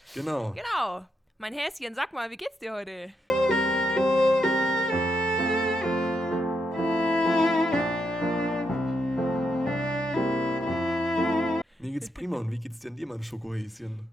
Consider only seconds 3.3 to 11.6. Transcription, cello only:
3.30 3.52 C5 medium
3.51 3.99 A#4 medium
3.97 4.45 C5 medium
4.44 4.91 A#4 medium
4.89 5.85 A4 medium
5.83 6.30 F4 medium
6.75 7.74 E4 medium
7.73 8.68 D4 medium
8.68 9.68 C4 medium
9.66 10.15 D4 medium
10.14 10.64 E4 medium
10.64 11.62 E4 medium

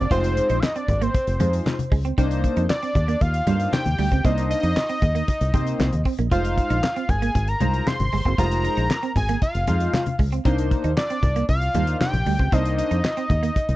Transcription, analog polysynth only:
0.10 0.57 G#3 medium
0.10 0.58 D#4 medium
0.10 0.58 F4 medium
0.10 0.58 C5 medium
1.40 1.75 G#3 medium
1.40 1.75 D#4 medium
1.40 1.75 F4 medium
1.40 1.76 C5 medium
2.18 2.64 A#3 loud
2.18 2.65 D4 loud
2.18 2.65 D#4 loud
2.18 2.65 C5 loud
3.47 3.82 A#3 medium
3.47 3.82 D4 medium
3.47 3.82 D#4 medium
3.47 3.82 C5 medium
4.24 4.71 A#3 medium
4.24 4.71 D4 medium
4.24 4.71 D#4 medium
4.24 4.72 C5 medium
5.54 5.89 A#3 medium
5.54 5.89 C4 medium
5.54 5.89 D#4 medium
5.54 5.89 C5 medium
6.31 6.78 G#3 medium
6.31 6.78 D#4 medium
6.31 6.78 F4 medium
6.31 6.79 C5 loud
7.61 7.96 G#3 medium
7.61 7.96 D#4 medium
7.61 7.96 F4 medium
7.61 7.96 C5 medium
8.38 8.45 G3 medium
8.38 8.85 D#4 medium
8.38 8.85 F4 medium
8.38 8.85 C5 loud
8.44 8.88 G#3 medium
9.67 10.03 G#3 medium
9.67 10.03 D#4 medium
9.67 10.03 F4 medium
9.67 10.03 C5 medium
10.45 10.92 A#3 loud
10.45 10.92 D4 medium
10.45 10.92 D#4 medium
10.45 10.92 C5 loud
11.74 12.10 A#3 medium
11.74 12.10 D4 medium
11.74 12.10 D#4 medium
11.74 12.10 C5 medium
12.52 12.99 A#3 medium
12.52 12.99 D4 medium
12.52 12.99 D#4 medium
12.52 12.99 C5 medium

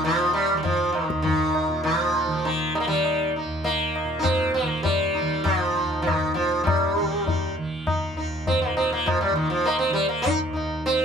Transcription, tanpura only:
0.00 1.12 D#2 medium
0.00 1.68 A#2 medium
0.00 0.54 D#3 medium
0.54 2.27 D#3 medium
1.12 3.45 D#2 medium
1.68 4.04 A#2 medium
2.27 2.87 D#3 medium
2.87 4.61 D#3 medium
3.45 5.80 D#2 medium
4.05 6.40 A#2 medium
4.61 5.21 D#3 medium
5.21 7.00 D#3 medium
5.81 8.14 D#2 soft
6.40 8.71 A#2 medium
7.00 7.58 D#3 medium
7.58 9.31 D#3 medium
8.14 10.46 D#2 medium
8.71 11.04 A#2 medium
9.31 9.89 D#3 medium
9.89 11.04 D#3 medium
10.47 11.04 D#2 medium

